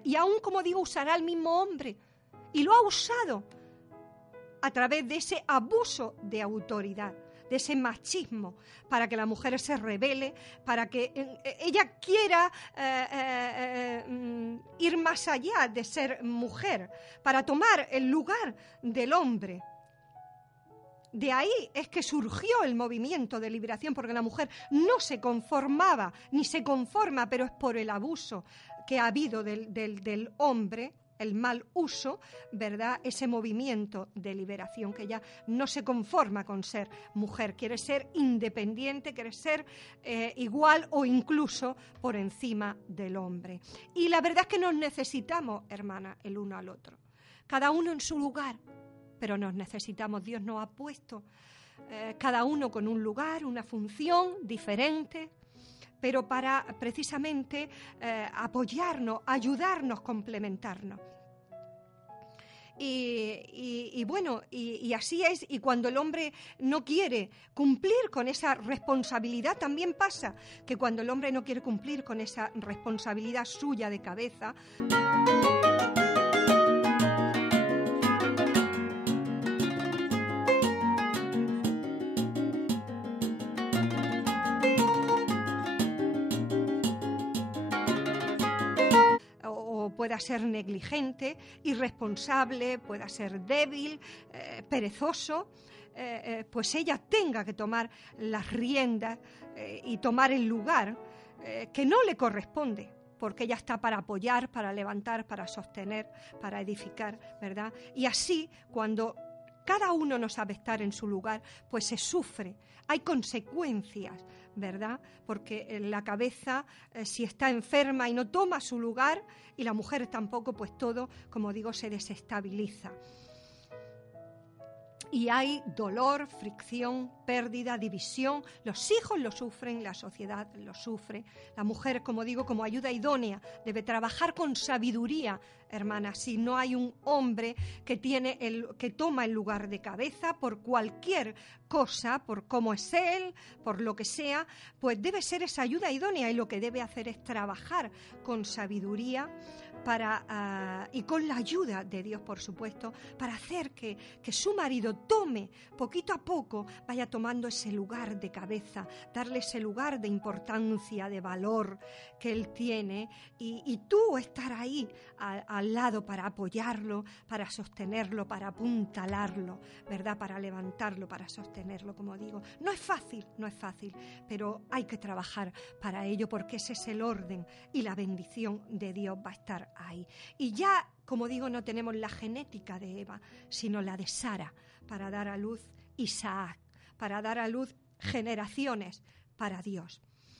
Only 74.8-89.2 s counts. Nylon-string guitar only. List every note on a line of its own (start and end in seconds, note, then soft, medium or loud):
74.80 75.04 F#3 soft
74.80 75.04 A#3 soft
74.80 75.04 C#4 soft
74.93 75.27 C#3 medium
75.13 75.29 F#3 soft
75.13 75.29 A#3 soft
75.13 75.29 C#4 medium
75.30 75.42 F#3 soft
75.30 75.43 A#3 soft
75.30 75.43 C#4 medium
75.47 75.80 G#2 medium
75.64 75.79 G#3 soft
75.64 75.79 B3 soft
75.64 75.79 D#4 soft
75.80 76.08 G#3 soft
75.80 76.08 B3 soft
75.80 76.08 D#4 soft
75.97 76.31 D#3 medium
76.15 76.31 G#3 soft
76.15 76.32 B3 soft
76.15 76.32 D#4 medium
76.32 76.45 G#3 soft
76.32 76.46 B3 soft
76.32 76.46 D#4 medium
76.49 76.82 D#3 medium
76.66 76.82 A#3 soft
76.66 76.82 D#4 soft
76.66 76.82 F#4 medium
76.83 77.11 A#3 soft
76.83 77.11 D#4 soft
76.83 77.11 F#4 soft
76.99 77.33 A#2 medium
77.17 77.33 A#3 medium
77.17 77.33 D#4 soft
77.17 77.33 F#4 medium
77.34 77.47 A#3 medium
77.34 77.47 D#4 medium
77.34 77.48 F#4 medium
77.51 77.85 C#3 medium
77.69 77.84 B3 soft
77.69 77.85 C#4 soft
77.69 77.85 F4 medium
77.85 78.14 B3 soft
77.85 78.14 C#4 soft
77.85 78.14 F4 soft
78.01 78.36 G#2 medium
78.21 78.37 B3 soft
78.21 78.37 C#4 soft
78.21 78.37 F4 medium
78.38 78.51 B3 medium
78.38 78.52 C#4 medium
78.38 78.52 F4 medium
78.55 78.89 F#2 medium
78.74 78.88 F#3 soft
78.74 78.89 G#3 soft
78.74 78.89 A#3 soft
78.90 79.18 F#3 soft
78.90 79.18 G#3 soft
78.90 79.19 A#3 soft
79.08 79.42 C#3 medium
79.25 79.41 F#3 soft
79.25 79.41 G#3 soft
79.25 79.41 A#3 medium
79.42 79.55 F#3 soft
79.42 79.55 G#3 soft
79.42 79.56 A#3 medium
79.58 79.93 C#3 medium
79.76 79.92 G#3 soft
79.76 79.92 C#4 soft
79.76 79.93 F4 soft
79.93 80.22 G#3 soft
79.93 80.22 C#4 soft
79.93 80.22 F4 soft
80.10 80.45 G#2 medium
80.28 80.44 G#3 soft
80.28 80.44 C#4 soft
80.28 80.45 F4 soft
80.45 80.59 G#3 soft
80.45 80.59 C#4 soft
80.45 80.59 F4 soft
80.63 80.97 F#2 medium
80.80 80.95 F#3 soft
80.80 80.96 G#3 soft
80.80 80.95 A#3 medium
80.96 81.25 F#3 soft
80.96 81.25 G#3 soft
80.96 81.25 A#3 soft
81.13 81.48 C#3 medium
81.32 81.47 F#3 soft
81.32 81.47 G#3 soft
81.32 81.46 A#3 medium
81.48 81.62 F#3 medium
81.48 81.62 G#3 soft
81.48 81.62 A#3 medium
81.63 81.99 D#3 medium
81.83 81.98 C#4 soft
81.83 82.00 D#4 soft
81.83 81.99 F#4 soft
82.00 82.28 C#4 soft
82.00 82.29 D#4 soft
82.00 82.29 F#4 soft
82.17 82.51 A#2 medium
82.35 82.51 C#4 soft
82.35 82.51 D#4 soft
82.35 82.52 F#4 medium
82.53 82.66 C#4 soft
82.53 82.66 D#4 soft
82.53 82.66 F#4 medium
82.70 83.04 G#2 medium
82.87 83.03 G#3 soft
82.87 83.03 A#3 soft
82.87 83.04 C4 soft
83.04 83.33 G#3 soft
83.04 83.33 A#3 soft
83.04 83.33 C4 soft
83.21 83.55 D#3 medium
83.39 83.54 G#3 soft
83.39 83.54 A#3 soft
83.39 83.56 C4 soft
83.55 83.69 G#3 soft
83.55 83.69 A#3 soft
83.55 83.70 C4 soft
83.73 84.08 A#2 medium
83.93 84.07 G#3 soft
83.93 84.08 A#3 soft
83.93 84.09 C#4 soft
84.09 84.37 G#3 soft
84.09 84.37 A#3 soft
84.09 84.37 C#4 soft
84.25 84.59 F2 medium
84.43 84.59 G#3 soft
84.43 84.60 A#3 soft
84.43 84.59 C#4 soft
84.60 84.73 G#3 soft
84.60 84.74 A#3 soft
84.60 84.73 C#4 medium
84.75 85.10 C#3 medium
84.94 85.10 G#3 soft
84.94 85.10 C#4 soft
84.94 85.10 F4 soft
85.11 85.39 G#3 soft
85.11 85.39 C#4 soft
85.11 85.39 F4 soft
85.28 85.62 G#2 medium
85.46 85.62 G#3 soft
85.46 85.62 C#4 soft
85.46 85.63 F4 medium
85.63 85.76 G#3 soft
85.63 85.76 C#4 soft
85.63 85.77 F4 medium
85.80 86.14 D#3 medium
85.98 86.13 C#4 soft
85.98 86.13 D#4 soft
85.98 86.13 G4 medium
86.14 86.42 C#4 soft
86.14 86.43 D#4 soft
86.14 86.42 G4 soft
86.32 86.66 A#2 medium
86.50 86.66 C#4 soft
86.50 86.66 D#4 soft
86.50 86.66 G4 medium
86.67 86.80 C#4 soft
86.67 86.80 D#4 soft
86.67 86.80 G4 medium
86.84 87.18 G#2 medium
87.01 87.17 C#4 soft
87.01 87.18 F4 soft
87.01 87.18 G#4 medium
87.18 87.32 C#4 soft
87.18 87.32 F4 soft
87.18 87.32 G#4 soft
87.36 87.70 G#2 medium
87.54 87.70 G#3 soft
87.54 87.70 C4 soft
87.54 87.70 D#4 soft
87.71 87.84 G#3 soft
87.71 87.84 C4 soft
87.71 87.84 D#4 soft
87.87 88.22 C#3 medium
88.06 88.21 G#3 soft
88.06 88.21 C#4 soft
88.06 88.21 F4 soft
88.22 88.51 G#3 soft
88.22 88.50 C#4 soft
88.22 88.51 F4 soft
88.40 88.74 G#2 medium
88.59 88.75 G#3 soft
88.59 88.75 C#4 soft
88.59 88.75 F4 soft
88.76 88.89 G#3 soft
88.76 88.89 C#4 soft
88.76 88.89 F4 medium
88.93 89.18 F#2 medium
89.09 89.18 F#3 soft
89.09 89.18 A#3 soft
89.09 89.18 C#4 soft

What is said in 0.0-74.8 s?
Y aún, como digo, usará el mismo hombre. Y lo ha usado a través de ese abuso de autoridad de ese machismo, para que la mujer se revele, para que eh, ella quiera eh, eh, mm, ir más allá de ser mujer, para tomar el lugar del hombre. De ahí es que surgió el movimiento de liberación, porque la mujer no se conformaba, ni se conforma, pero es por el abuso que ha habido del, del hombre el mal uso, ¿verdad? Ese movimiento de liberación que ya no se conforma con ser mujer, quiere ser independiente, quiere ser eh, igual o incluso por encima del hombre. Y la verdad es que nos necesitamos, hermana, el uno al otro. Cada uno en su lugar, pero nos necesitamos. Dios nos ha puesto eh, cada uno con un lugar, una función diferente, pero para precisamente eh, apoyarnos, ayudarnos, complementarnos. Y, bueno, y, así es, y cuando el hombre no quiere cumplir con esa responsabilidad, también pasa que cuando el hombre no quiere cumplir con esa responsabilidad suya de cabeza,